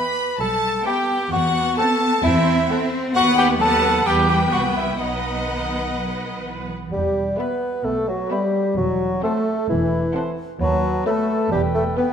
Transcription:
Already playing: viola section B3 B4, cor anglais B4, violin section E5 B5, celesta B5
0.40 double bass section B1, cello section G3, cor anglais A4, violin section A5, celesta A5
0.86 cello section B3, viola section B3 B4, cor anglais G4, violin section E5 G5, celesta G5
1.32 double bass section E2, cor anglais F#4, violin section F#5, celesta F#5
1.78 viola section C4 A4, cor anglais A4, violin section F#5 A5, celesta A5
2.23 double bass section E2, cello section C4, cor anglais E4, celesta E5, violin section E5
2.70 viola section C4 A4, cello section C4, violin section F#5
3.15 double bass section D#2, cello section B3, viola section B3 B4, cor anglais F#4, violin section F#5, celesta F#5
3.38 cor anglais G4, violin section G5, celesta G5
3.60 cello section F#3, viola section B3 B4, cor anglais A4, violin section F#5 A5, celesta A5
4.06 double bass section E2, cello section G3, viola section B3 B4, cor anglais G4, violin section G5, celesta G5
4.29 cor anglais G4, violin section G5, celesta G5
4.52 double bass section C2, cor anglais F#4, violin section F#5, celesta F#5
4.75 cor anglais E4, violin section E5, celesta E5
4.99 double bass section B1, cello section F#3, viola section B3 B4, cor anglais D#4, violin section D#5 F#5, celesta D#5
5.48 cello section D#3
5.96 cello section F#3
6.44 cello section E3
6.92 double bass section E1, cello section E2, french horn section G3, bassoon G3, clarinet G4
7.38 viola section B3, french horn section B3, bassoon B3, clarinet B4, violin section B4 E5, cor anglais B4, flute B5
7.85 double bass section B1, cello section B2, bassoon A3, french horn section A3, clarinet A4
8.08 bassoon F#3, french horn section F#3, clarinet F#4
8.30 french horn section G3, bassoon G3, viola section B3, clarinet G4, violin section B4 E5, cor anglais B4, flute B5
8.77 double bass section E1, cello section E2, bassoon F#3, french horn section F#3, clarinet F#4
9.23 bassoon A3, french horn section A3, viola section C4, violin section A4 F#5, clarinet A4, cor anglais C5, flute A5
9.69 double bass section E1, cello section E2, bassoon E3, french horn section E3, clarinet E4
10.15 viola section C4, violin section A4 F#5, cor anglais C5, flute A5
10.60 double bass section D#2, cello section D#2, french horn section F#3, bassoon F#3, clarinet F#4, cor anglais B4, flute B5
10.64 flute A5
11.06 bassoon A3, french horn section A3, viola section B3, violin section A4 B4, clarinet A4, cor anglais B4, flute B5
11.10 flute A5
11.51 double bass section E1, cello section E2, french horn section G3, bassoon G3, clarinet G4, cor anglais B4, flute A5
11.56 flute G5
11.75 bassoon A3, french horn section A3, clarinet A4
11.97 bassoon B3, viola section B3, french horn section B3, violin section G4 B4, cor anglais B4, clarinet B4, flute G5

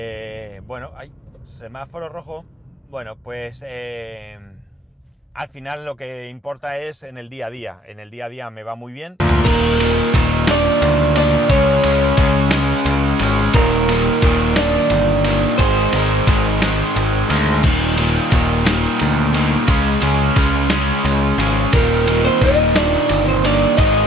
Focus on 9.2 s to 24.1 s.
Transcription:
Already playing: picked electric bass D2, overdriven electric guitar A#2 F3 A#3 D4 F4
9.29 floor tom
9.44 picked electric bass D#1, overdriven electric guitar D#2 A#2 D#3, tine electric piano A#3, clean electric guitar A#4, kick, crash, ride, shaker
9.79 overdriven electric guitar D#2 A#2 D#3, ride, shaker
10.13 picked electric bass D#1, overdriven electric guitar D#2 A#2 D#3, kick, ride, shaker
10.47 overdriven electric guitar D#2 A#2 D#3, tine electric piano D4, clean electric guitar D5, snare, ride
10.82 picked electric bass D2, ride, shaker
11.15 overdriven electric guitar D#2 A#2 D#3, tine electric piano D4, clean electric guitar D5, ride
11.49 picked electric bass C#2, overdriven electric guitar C#3 G#3 C#4, tine electric piano C#4, clean electric guitar C#5, kick, ride, shaker
11.83 picked electric bass C#2, overdriven electric guitar C#3 G#3 C#4, ride, shaker
12.17 picked electric bass C#2, overdriven electric guitar C#3 G#3 C#4, kick, ride, shaker
12.51 overdriven electric guitar C#3 G#3 C#4, snare, ride
12.85 picked electric bass C#2, ride, shaker
13.19 picked electric bass G#1, overdriven electric guitar C#3 G#3 C#4, ride
13.54 picked electric bass D#1, overdriven electric guitar D#2 A#2 D#3, tine electric piano A#3, clean electric guitar A#4, kick, ride, shaker
13.88 overdriven electric guitar D#2 A#2 D#3, ride, shaker
14.22 picked electric bass D#1, overdriven electric guitar D#2 A#2 D#3, kick, ride, shaker
14.56 overdriven electric guitar D#2 A#2 D#3, tine electric piano D4, clean electric guitar D5, snare, ride
14.90 picked electric bass G1, ride, shaker
15.24 overdriven electric guitar D#2 A#2 D#3, ride
15.58 picked electric bass G#1, overdriven electric guitar G#2 D#3 G#3, tine electric piano C4, clean electric guitar C5, kick, ride, shaker
15.92 picked electric bass G#1, overdriven electric guitar G#2 D#3 G#3, ride
16.10 shaker
16.27 picked electric bass G#1, overdriven electric guitar G#2 D#3 G#3, kick, ride, shaker
16.61 overdriven electric guitar G#2 D#3 G#3, snare, ride
16.95 picked electric bass G#1, ride, shaker
17.29 picked electric bass D2, overdriven electric guitar G#2 D#3 G#3, ride
17.46 shaker
17.63 picked electric bass D#1, overdriven electric guitar D#2 A#2 D#3, kick, crash, shaker
17.96 overdriven electric guitar D#2 A#2 D#3, ride, shaker
18.31 picked electric bass D#1, overdriven electric guitar D#2 A#2 D#3, kick, ride, shaker
18.64 overdriven electric guitar D#2 A#2 D#3, snare, ride
18.99 picked electric bass D2, ride, shaker
19.33 overdriven electric guitar D#2 A#2 D#3, ride
19.67 picked electric bass C#2, overdriven electric guitar C#3 G#3 C#4, kick, ride, shaker
20.01 picked electric bass C#2, overdriven electric guitar C#3 G#3 C#4, ride, shaker
20.36 picked electric bass C#2, overdriven electric guitar C#3 G#3 C#4, kick, ride, shaker
20.70 overdriven electric guitar C#3 G#3 C#4, snare, ride
21.05 picked electric bass C#2, ride, shaker
21.38 picked electric bass G#1, overdriven electric guitar C#3 G#3 C#4, ride
21.72 picked electric bass D#1, overdriven electric guitar D#2 A#2 D#3, tine electric piano A#3, clean electric guitar A#4, kick, ride, shaker
22.07 overdriven electric guitar D#2 A#2 D#3, ride, shaker
22.25 tine electric piano C4, clean electric guitar C5
22.41 picked electric bass D#1, overdriven electric guitar D#2 A#2 D#3, tine electric piano D#4, clean electric guitar D#5, kick, ride
22.75 overdriven electric guitar D#2 A#2 D#3, tine electric piano D4, clean electric guitar D5, snare, ride
23.09 picked electric bass G1, ride, shaker
23.27 tine electric piano C4, clean electric guitar C5
23.44 overdriven electric guitar D#2 A#2 D#3, tine electric piano D4, clean electric guitar D5, ride
23.77 picked electric bass G#1, overdriven electric guitar G#2 D#3 G#3, tine electric piano D#4, clean electric guitar D#5, kick, ride, shaker
23.94 shaker

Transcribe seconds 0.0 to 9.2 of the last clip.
bueno, hay semáforo rojo. Bueno, pues al final lo que importa es en el día a día. En el día a día me va muy bien